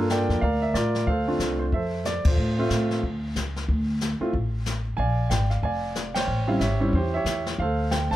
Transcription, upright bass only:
Already playing: G2
0.29 F2
0.42 D2
0.73 A2
1.07 D2
1.39 C2
1.72 F2
2.25 E2
2.37 A2
2.70 A2
3.03 D2
3.35 C#2
3.68 D2
4.20 muted upright bass stroke
4.33 A1
4.98 A#1
5.30 G#1
5.63 F1
6.27 A1
6.60 G#1
6.93 E2
7.25 E2
7.58 D2
8.11 C#2

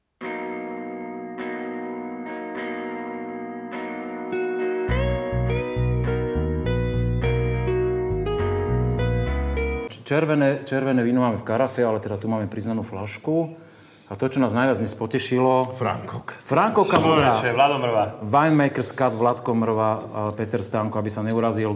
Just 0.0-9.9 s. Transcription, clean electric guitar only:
0.21 B2 F#3 A#3
0.25 D#4
1.38 B2 F#3 A#3 D#4
2.26 F#3 A#3 D#4
2.55 B2 F#3 A#3
2.59 D#4
3.72 B2 F#3 A#3 D#4
4.59 F#3 A#3 D#4
4.88 B2 F#3 A#3 D#4
5.46 B2 F#3 D#4
6.04 B2 F#3
6.08 D#4
7.22 B2 F#3 A#3 D#4
7.51 F#3 A#3 D#4
8.39 B2 F#3 A#3 D#4
9.26 C#3 G#3 B3 E4

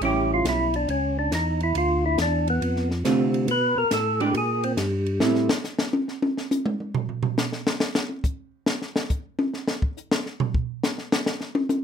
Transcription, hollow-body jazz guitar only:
0.02 G3 C#4 E4
3.05 D3 A3 C4 F4
4.21 G#3 D4 G4
5.20 G3 C4 E4

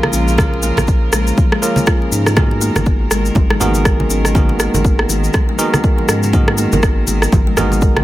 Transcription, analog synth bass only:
0.13 A#1
0.78 A#1
1.13 A#1
2.12 G#2
2.76 G#1
3.11 G#1
3.36 G#1
4.10 G#1
4.74 G#1
5.09 G#1
6.08 G#2
6.73 G#1
7.08 G#1
7.32 G#1

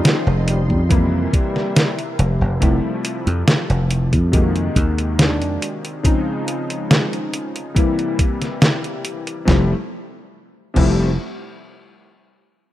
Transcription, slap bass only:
0.27 F1
0.70 F2
2.19 F1
2.41 F1
2.62 F1
3.27 F2
3.70 F1
4.13 F2
4.76 D#2
5.41 F2
9.48 F1
10.76 F1

